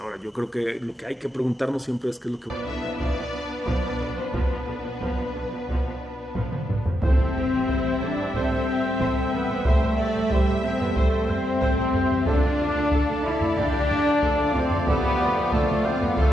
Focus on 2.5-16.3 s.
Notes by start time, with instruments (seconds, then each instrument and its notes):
Already playing: viola section B3, french horn section D4, violin section D4 B4 D5
2.50 viola section F3
2.66 double bass section B1, cello section B2, viola section D3, french horn section E4, violin section E5
2.83 cello section B2, viola section F3
2.99 double bass section B1, cello section B2, viola section F3, french horn section D4, violin section D5, taiko
3.16 cello section B2, viola section F3
3.65 double bass section B1, cello section B2, viola section F3, french horn section D4, violin section D5, taiko
3.82 cello section B2, viola section F3
3.99 double bass section B1, cello section B2, viola section D3
4.16 cello section B2, viola section F3, french horn section C4, violin section C5
4.32 double bass section B1, cello section B2, viola section F3, french horn section B3, violin section B4, taiko
4.50 cello section B2, viola section F3
4.67 double bass section B1, cello section B2, viola section D3
4.84 cello section B2, viola section F3
5.01 double bass section B1, cello section B2, viola section F3, taiko
5.18 cello section B2, viola section F3
5.34 double bass section B1, cello section B2, viola section D3
5.51 cello section B2, viola section F3
5.68 double bass section B1, cello section B2, viola section F3, taiko
5.85 cello section B2, viola section F3
6.35 double bass section B1, cello section B2, viola section F3, taiko low-mid
6.51 cello section B2, viola section F3, taiko mid
6.68 double bass section B1, cello section B2, viola section D3, taiko low-mid
6.85 cello section B2, viola section F3, taiko low
7.01 double bass section A1, timpani A2, trombone section G3 A3, cello section C4, french horn section C4, violin section A4 G5, viola section C5 E5, flute C5, trumpet E5, taiko, impact
7.18 double bass section A1, viola section C5
7.36 double bass section A1, violin section G4, viola section A4
7.51 double bass section A1, viola section C5
7.67 double bass section A1, violin section E4, viola section C5, taiko
7.84 double bass section A1, viola section C5
8.01 double bass section A1, french horn section D4, cello section D4, viola section A4, flute D5
8.17 double bass section A1, viola section C5
8.34 double bass section A1, cello section C4, french horn section C4, violin section A4, viola section C5, flute C5, taiko
8.50 double bass section A1, viola section C5
8.68 violin section G4
9.00 double bass section A1, violin section A4, viola section C5, taiko
9.17 double bass section A1, viola section C5
9.32 double bass section A1, cello section B3, french horn section B3, viola section A4, violin section B4, flute B4
9.49 double bass section A1, viola section C5
9.65 double bass section A1, cello section A3, french horn section A3, flute A4, viola section C5, violin section C5, taiko
9.81 double bass section A1, flute B4, viola section C5
9.89 flute A4
9.97 double bass section A1, viola section A4, violin section D5
10.02 flute G4
10.06 flute A4
10.14 double bass section A1, viola section C5
10.30 double bass section A1, french horn section G3, cello section G3, flute G4, viola section C5, violin section E5, taiko
10.48 double bass section A1, viola section C5
10.63 double bass section A1, french horn section C4, cello section C4, viola section A4, flute C5
10.79 double bass section A1, cello section B3, french horn section B3, flute B4, viola section C5, taiko low
10.96 double bass section A1, cello section A3, french horn section A3, flute A4, violin section C5, viola section C5, taiko
11.12 double bass section A1, viola section C5
11.28 french horn section C4, cello section C4, flute C5, taiko low
11.60 double bass section A1, violin section A4, viola section C5, taiko
11.78 double bass section A1, viola section C5
11.92 double bass section A1, violin section G4, viola section A4, taiko low
12.10 double bass section A1, viola section C5, taiko low
12.25 double bass section D2, trombone section F3 A3, french horn section D4, cello section D4, violin section F4 F5, viola section A4 D5, trumpet D5, flute D5, taiko
12.43 double bass section D2, viola section A4
12.59 double bass section D2, viola section F4
12.75 double bass section D2, viola section A4
12.91 double bass section D2, violin section A4, viola section A4, taiko
13.08 double bass section D2, viola section A4
13.24 double bass section D2, french horn section E4, cello section E4, viola section F4, flute E5
13.40 double bass section D2, viola section A4, taiko low
13.57 double bass section D2, cello section D4, french horn section D4, violin section G4, viola section A4, flute D5, taiko
13.73 double bass section D2, viola section A4
13.91 taiko low
14.22 double bass section D2, violin section F4, viola section A4, taiko
14.39 double bass section D2, viola section A4
14.53 double bass section D2, french horn section C4, cello section C4, viola section F4, violin section A4, flute C5, taiko low
14.71 double bass section D2, viola section A4, taiko low
14.86 double bass section D2, french horn section B3, cello section B3, violin section G4, viola section A4, flute B4, taiko
15.04 double bass section D2, viola section A4
15.19 double bass section D2, viola section F4
15.35 double bass section D2, viola section A4
15.51 double bass section D2, french horn section A3, cello section A3, violin section F4, viola section A4, flute A4, taiko
15.68 double bass section D2, viola section A4
15.83 double bass section D2, cello section C4, french horn section C4, viola section F4, flute C5
16.00 double bass section D2, cello section B3, french horn section B3, viola section A4, flute B4, taiko low
16.16 double bass section D2, french horn section A3, cello section A3, violin section F4, viola section A4, flute A4, taiko